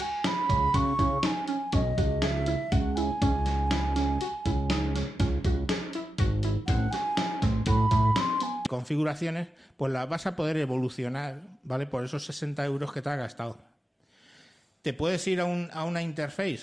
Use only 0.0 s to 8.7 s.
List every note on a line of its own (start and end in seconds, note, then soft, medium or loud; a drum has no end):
0.00 0.19 F#4 medium
0.00 0.28 G#5 medium
0.00 closed hi-hat soft
0.24 0.44 E4 medium
0.24 0.77 B5 medium
0.24 snare medium
0.24 closed hi-hat medium
0.49 0.69 C#2 medium
0.49 0.69 C#4 medium
0.49 kick medium
0.49 closed hi-hat medium
0.74 0.93 C#3 medium
0.74 0.93 F#4 medium
0.74 1.27 C#6 medium
0.74 kick medium
0.74 closed hi-hat medium
0.99 1.18 C#3 medium
0.99 1.18 E4 medium
0.99 kick medium
0.99 closed hi-hat soft
1.23 1.43 D#4 medium
1.23 1.47 G#5 medium
1.23 snare medium
1.23 closed hi-hat medium
1.48 1.68 C#4 medium
1.48 1.76 G#5 medium
1.48 closed hi-hat soft
1.72 1.92 B1 medium
1.72 1.92 C#4 medium
1.72 2.24 D#5 medium
1.72 kick medium
1.72 closed hi-hat medium
1.98 2.56 C#2 medium
1.98 2.17 F#4 medium
1.98 kick medium
1.98 closed hi-hat medium
2.22 2.42 G#4 medium
2.22 2.74 E5 medium
2.22 snare medium
2.22 closed hi-hat medium
2.46 2.67 E4 medium
2.46 closed hi-hat soft
2.72 3.11 C#2 medium
2.72 2.91 F#4 medium
2.72 2.97 F#5 medium
2.72 kick medium
2.72 closed hi-hat medium
2.96 3.17 E4 medium
2.96 4.94 G#5 medium
2.96 closed hi-hat medium
3.22 4.18 C#2 loud
3.22 3.41 C#4 medium
3.22 kick medium
3.22 closed hi-hat medium
3.46 3.66 F#4 medium
3.46 snare soft
3.46 closed hi-hat medium
3.71 3.91 E4 medium
3.71 snare medium
3.71 closed hi-hat medium
3.96 4.15 C#4 medium
3.96 snare soft
3.96 closed hi-hat medium
4.21 4.40 F#4 medium
4.21 closed hi-hat medium
4.46 5.03 C#2 medium
4.46 4.65 E4 medium
4.46 kick medium
4.46 closed hi-hat medium
4.70 4.90 D#4 medium
4.70 snare medium
4.70 closed hi-hat medium
4.95 5.14 C#4 medium
4.95 snare soft
4.95 closed hi-hat medium
5.19 5.39 C#2 medium
5.19 5.39 C#4 medium
5.19 kick medium
5.19 snare soft
5.19 closed hi-hat medium
5.44 5.64 C#2 medium
5.44 5.64 F#4 medium
5.44 kick medium
5.44 closed hi-hat medium
5.69 5.89 G#4 medium
5.69 snare medium
5.69 closed hi-hat medium
5.93 6.14 E4 medium
5.93 closed hi-hat soft
6.18 6.57 G#1 medium
6.18 6.38 F#4 medium
6.18 kick medium
6.18 closed hi-hat medium
6.43 6.63 E4 medium
6.43 closed hi-hat soft
6.66 6.87 A1 medium
6.66 6.88 C4 medium
6.66 6.93 F#5 medium
6.66 kick medium
6.66 closed hi-hat medium
6.91 7.13 F#4 medium
6.91 7.41 G#5 loud
6.91 snare soft
6.91 closed hi-hat soft
7.17 7.37 E4 medium
7.17 snare medium
7.17 closed hi-hat medium
7.42 7.61 A1 medium
7.42 7.62 C4 medium
7.42 kick medium
7.42 snare soft
7.42 closed hi-hat medium
7.66 7.86 A2 medium
7.66 7.86 F#4 medium
7.66 8.20 B5 medium
7.66 kick medium
7.66 closed hi-hat medium
7.91 8.11 A2 medium
7.91 8.12 E4 medium
7.91 kick medium
7.91 closed hi-hat medium
8.16 8.36 C4 medium
8.16 8.44 C6 medium
8.16 snare medium
8.16 closed hi-hat medium
8.40 8.61 B3 medium
8.40 8.66 G#5 medium
8.40 closed hi-hat medium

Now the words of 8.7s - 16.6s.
configuraciones, pues las vas a poder evolucionar, ¿vale? Por esos 60 euros que te has gastado. ¿Te puedes ir a, una interface?